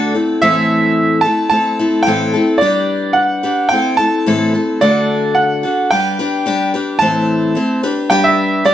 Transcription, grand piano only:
0.00 0.11 D5 medium
0.42 1.21 E5 medium
1.21 1.48 A5 medium
1.50 2.08 A5 medium
2.03 2.43 G5 medium
2.58 3.17 D5 medium
3.13 3.72 F#5 medium
3.69 3.96 G5 medium
3.97 4.49 A5 loud
4.81 5.32 D5 medium
5.35 5.92 F#5 medium
5.91 6.69 G5 medium
6.99 7.78 A5 loud
8.10 8.24 G5 medium
8.24 8.62 E5 medium
8.65 8.74 D5 medium

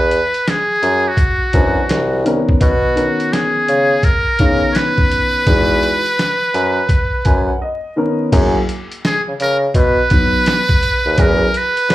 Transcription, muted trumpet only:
0.00 0.51 B4 loud
0.49 1.10 G#4 medium
1.08 2.27 F#4 medium
2.62 3.34 F#4 medium
3.33 4.06 G#4 medium
4.05 4.74 A#4 loud
4.72 7.61 B4 loud
4.72 4.77 C#5 medium
9.06 9.22 G#4 medium
9.42 9.58 A#4 loud
9.77 11.22 B4 loud
11.21 11.59 A#4 loud
11.57 11.95 B4 loud

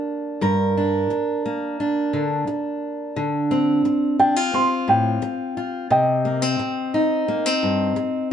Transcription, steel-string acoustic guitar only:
0.00 1.44 A#3 soft
0.00 0.76 D4 soft
0.00 0.41 A#4 soft
0.41 1.09 G2 medium
0.41 3.12 A#4 medium
0.77 1.79 D4 soft
1.10 muted steel-string acoustic guitar stroke soft
1.46 3.17 A#3 soft
1.80 4.18 D4 soft
2.13 2.47 D3 medium
2.47 muted steel-string acoustic guitar stroke medium
3.16 3.84 D3 medium
3.51 4.53 C4 medium
3.85 muted steel-string acoustic guitar stroke medium
4.19 4.36 D4 medium
4.36 5.56 F4 soft
4.54 5.86 C4 soft
4.88 5.21 A2 medium
5.22 muted steel-string acoustic guitar stroke medium
5.57 5.87 F4 soft
5.90 6.58 C3 medium
6.25 6.42 A#3 medium
6.42 7.28 C4 soft
6.59 muted steel-string acoustic guitar stroke medium
6.94 8.30 D#4 medium
7.28 7.46 A#3 medium
7.46 8.32 C4 soft
7.63 7.95 G2 medium
7.96 muted steel-string acoustic guitar stroke medium

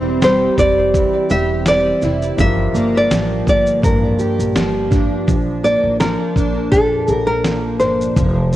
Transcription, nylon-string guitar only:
0.24 0.59 C5 medium
0.59 1.31 D5 loud
1.31 1.64 E5 medium
1.68 2.40 D5 loud
2.40 2.92 E5 loud
2.97 3.48 D5 loud
3.49 3.82 D5 medium
3.84 4.88 A#4 medium
5.64 5.98 D5 medium
6.00 6.71 A#4 medium
6.72 7.13 A4 medium
7.13 7.24 G4 medium
7.27 7.79 A#4 medium
7.80 8.55 C5 medium

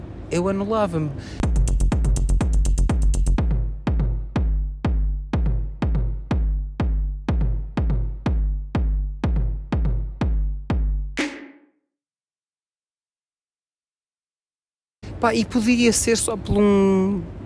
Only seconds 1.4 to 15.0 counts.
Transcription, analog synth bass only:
1.56 1.64 F#1 medium
1.67 1.77 F#1 loud
1.80 1.89 F#1 medium
2.04 2.13 F#1 medium
2.16 2.25 F#1 loud
2.29 2.37 F#1 medium
2.53 2.62 F#1 medium
2.65 2.74 F#1 medium
2.78 2.86 F#1 medium
3.02 3.11 F#1 medium
3.14 3.23 F#1 medium
3.27 3.35 F#1 medium

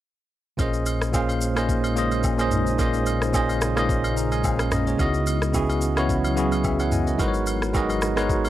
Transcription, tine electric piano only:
0.57 1.03 A#2 medium
0.57 1.04 A#3 medium
0.57 1.04 C#4 medium
0.57 1.04 G#4 medium
0.57 1.05 C5 medium
0.57 1.05 D#5 medium
1.12 1.47 A#2 medium
1.12 1.47 A#3 medium
1.12 1.47 C#4 medium
1.12 1.48 G#4 medium
1.12 1.48 C5 medium
1.12 1.49 F5 medium
1.55 1.88 A#2 medium
1.55 1.89 A#3 medium
1.55 1.89 C#4 medium
1.55 1.89 G#4 medium
1.55 1.90 C5 medium
1.55 1.90 D#5 medium
1.95 2.29 A#2 medium
1.95 2.30 A#3 medium
1.95 2.30 C#4 medium
1.95 2.30 G#4 medium
1.95 2.31 C5 medium
1.95 2.31 D#5 medium
2.37 2.71 A#2 medium
2.37 2.71 A#3 medium
2.37 2.71 C#4 medium
2.37 2.72 G#4 medium
2.37 2.72 C5 medium
2.37 2.73 D#5 medium
2.77 3.23 A#2 medium
2.77 3.24 A#3 medium
2.77 3.24 C#4 medium
2.77 3.25 G#4 medium
2.77 3.25 C5 medium
2.77 3.25 D#5 medium
3.32 3.67 A#2 medium
3.32 3.67 A#3 medium
3.32 3.68 C#4 medium
3.32 3.68 G#4 medium
3.32 3.68 C5 medium
3.32 3.69 D#5 medium
3.75 4.08 A#2 medium
3.75 4.09 A#3 medium
3.75 4.09 C#4 medium
3.75 4.10 G#4 medium
3.75 4.10 C5 medium
3.75 4.10 D#5 loud
4.17 4.31 F5 medium
4.17 4.31 A#5 medium
4.32 4.44 D#5 medium
4.32 4.44 G#5 medium
4.44 4.71 C5 medium
4.44 4.70 F5 medium
4.72 4.87 A#4 medium
4.72 4.86 D#5 medium
4.87 5.14 G#4 medium
4.87 5.13 C#5 medium
4.98 5.44 C#3 medium
4.98 5.44 B3 medium
4.98 5.45 E4 medium
4.98 5.45 F#4 medium
4.98 5.45 D#5 medium
5.53 5.87 C#3 medium
5.53 5.88 B3 medium
5.53 5.88 E4 medium
5.53 5.88 F#4 medium
5.53 5.89 G#4 loud
5.95 6.29 C#3 medium
5.95 6.29 B3 medium
5.95 6.30 E4 medium
5.95 6.30 F#4 medium
5.95 6.30 C#5 loud
6.35 6.70 C#3 medium
6.35 6.70 B3 medium
6.35 6.71 E4 medium
6.35 6.71 F#4 medium
6.35 6.71 G#4 medium
6.65 6.79 B4 medium
6.65 6.79 E5 medium
6.80 6.92 C#5 medium
6.80 6.92 F#5 medium
6.92 7.06 D#5 medium
6.92 7.06 G#5 medium
7.07 7.19 A#4 medium
7.07 7.33 D#5 medium
7.18 7.64 G#3 medium
7.18 7.64 D#4 medium
7.18 7.64 F#4 medium
7.18 7.65 A#4 medium
7.18 7.65 B4 medium
7.18 7.28 C5 medium
7.28 7.69 C#5 medium
7.73 8.07 G#3 medium
7.73 8.08 D#4 medium
7.73 8.08 F#4 medium
7.73 8.08 A#4 medium
7.73 8.09 B4 medium
7.73 8.09 D#5 loud
8.16 8.49 G#3 medium
8.16 8.49 D#4 medium
8.16 8.49 F#4 medium
8.16 8.49 A#4 medium
8.16 8.49 B4 medium
8.16 8.49 C#5 medium

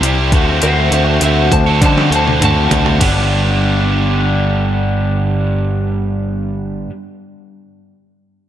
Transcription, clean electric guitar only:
0.63 0.92 C5 medium
0.63 0.91 E5 medium
0.93 1.20 C5 medium
0.93 1.21 E5 medium
1.23 1.50 C5 medium
1.23 1.52 E5 medium
1.52 1.79 C5 medium
1.52 1.81 A5 medium
1.84 2.10 C5 medium
1.84 2.12 A5 medium
2.15 2.41 C5 medium
2.15 2.42 A5 medium
2.45 3.01 A5 medium

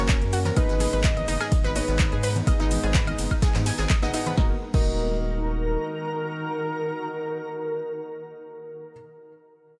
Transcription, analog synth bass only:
0.00 0.23 F#1 medium
0.22 0.51 F#2 loud
0.57 0.87 G#1 loud
0.93 1.23 G#1 loud
1.28 1.37 F#1 medium
1.64 1.81 G#1 medium
1.88 2.14 G#1 medium
2.12 2.42 G#2 loud
2.47 2.78 G#1 loud
2.84 3.13 G#1 loud
3.19 3.27 F#1 medium
3.55 3.71 G#2 loud
3.79 3.87 G#1 loud
4.02 4.10 G#1 loud
4.38 4.51 D#1 loud
4.74 5.76 D#1 loud

